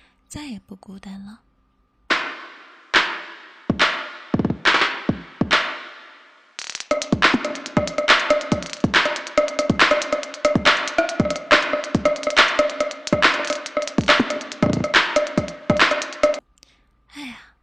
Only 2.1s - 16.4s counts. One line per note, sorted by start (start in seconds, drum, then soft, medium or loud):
2.95 clap loud
3.70 kick loud
3.80 clap loud
4.34 kick loud
4.39 kick medium
4.45 kick medium
4.50 kick medium
4.66 clap loud
4.73 clap medium
4.80 clap medium
5.09 kick medium
5.41 kick loud
5.52 clap loud
6.59 closed hi-hat medium
6.62 closed hi-hat soft
6.64 closed hi-hat soft
6.67 closed hi-hat soft
6.70 closed hi-hat medium
6.72 closed hi-hat soft
6.75 closed hi-hat medium
6.78 closed hi-hat soft
6.80 closed hi-hat medium
6.91 cross-stick medium
6.91 closed hi-hat soft
7.02 closed hi-hat medium
7.12 kick loud
7.12 closed hi-hat soft
7.23 clap loud
7.34 closed hi-hat soft
7.34 percussion blips medium
7.45 cross-stick medium
7.45 closed hi-hat loud
7.55 closed hi-hat soft
7.66 closed hi-hat medium
7.77 kick loud
7.77 cross-stick medium
7.77 closed hi-hat soft
7.87 closed hi-hat loud
7.98 cross-stick medium
7.98 closed hi-hat soft
8.09 clap loud
8.09 closed hi-hat medium
8.20 closed hi-hat soft
8.30 cross-stick medium
8.30 closed hi-hat loud
8.41 closed hi-hat soft
8.52 kick medium
8.52 cross-stick medium
8.52 closed hi-hat medium
8.63 closed hi-hat soft
8.66 closed hi-hat soft
8.70 closed hi-hat soft
8.73 closed hi-hat medium
8.77 closed hi-hat soft
8.80 kick loud
8.80 closed hi-hat soft
8.84 closed hi-hat soft
8.95 clap loud
8.95 closed hi-hat medium
9.05 cross-stick medium
9.05 closed hi-hat soft
9.16 closed hi-hat medium
9.27 closed hi-hat soft
9.38 cross-stick medium
9.38 closed hi-hat medium
9.48 closed hi-hat soft
9.59 cross-stick medium
9.59 closed hi-hat loud
9.70 kick medium
9.70 closed hi-hat soft
9.80 clap loud
9.80 closed hi-hat medium
9.91 cross-stick medium
9.91 closed hi-hat soft
10.02 closed hi-hat loud
10.13 cross-stick medium
10.13 closed hi-hat soft
10.23 closed hi-hat medium
10.34 closed hi-hat soft
10.45 cross-stick medium
10.45 closed hi-hat medium
10.55 kick loud
10.55 closed hi-hat soft
10.66 cross-stick medium
10.66 clap loud
10.66 closed hi-hat medium
10.77 closed hi-hat soft
10.88 closed hi-hat loud
10.98 cross-stick medium
10.98 closed hi-hat soft
11.09 closed hi-hat medium
11.20 kick loud
11.20 cross-stick soft
11.20 closed hi-hat soft
11.25 cross-stick soft
11.30 cross-stick soft
11.30 closed hi-hat loud
11.36 cross-stick soft
11.36 closed hi-hat soft
11.52 cross-stick medium
11.52 clap loud
11.52 closed hi-hat medium
11.63 closed hi-hat soft
11.73 cross-stick medium
11.84 closed hi-hat soft
11.95 kick medium
11.95 closed hi-hat medium
12.05 cross-stick medium
12.05 closed hi-hat soft
12.16 closed hi-hat soft
12.23 cross-stick soft
12.23 closed hi-hat medium
12.30 closed hi-hat medium
12.38 clap loud
12.38 closed hi-hat medium
12.48 closed hi-hat soft
12.59 cross-stick medium
12.59 closed hi-hat medium
12.70 closed hi-hat soft
12.80 cross-stick medium
12.80 closed hi-hat medium
12.91 closed hi-hat soft
13.07 closed hi-hat medium
13.13 kick medium
13.13 cross-stick medium
13.13 closed hi-hat soft
13.23 clap loud
13.23 closed hi-hat medium
13.34 cross-stick soft
13.34 closed hi-hat soft
13.39 cross-stick soft
13.45 closed hi-hat soft
13.47 cross-stick soft
13.47 closed hi-hat medium
13.50 closed hi-hat medium
13.53 closed hi-hat medium
13.55 closed hi-hat soft
13.66 closed hi-hat medium
13.77 cross-stick soft
13.82 closed hi-hat soft
13.87 closed hi-hat medium
13.98 kick loud
13.98 closed hi-hat soft
14.01 closed hi-hat soft
14.04 closed hi-hat soft
14.06 cross-stick medium
14.06 clap loud
14.06 closed hi-hat soft
14.09 closed hi-hat medium
14.20 closed hi-hat soft
14.20 percussion blips medium
14.30 cross-stick soft
14.30 closed hi-hat medium
14.41 closed hi-hat soft
14.52 closed hi-hat medium
14.63 kick loud
14.63 cross-stick medium
14.63 closed hi-hat soft
14.66 kick medium
14.70 kick medium
14.70 closed hi-hat medium
14.73 kick medium
14.77 kick soft
14.80 kick soft
14.80 cross-stick soft
14.80 closed hi-hat soft
14.95 clap loud
14.95 closed hi-hat medium
15.16 cross-stick medium
15.16 closed hi-hat medium
15.27 closed hi-hat soft
15.38 kick medium
15.38 cross-stick medium
15.38 closed hi-hat medium
15.48 closed hi-hat soft
15.70 kick loud
15.70 cross-stick medium
15.70 closed hi-hat soft
15.77 clap loud
15.77 closed hi-hat soft
15.80 closed hi-hat medium
15.84 closed hi-hat soft
15.91 cross-stick medium
15.91 closed hi-hat soft
16.02 closed hi-hat medium
16.13 closed hi-hat soft
16.23 cross-stick medium
16.23 closed hi-hat medium
16.34 closed hi-hat soft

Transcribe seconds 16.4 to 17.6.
哎呀，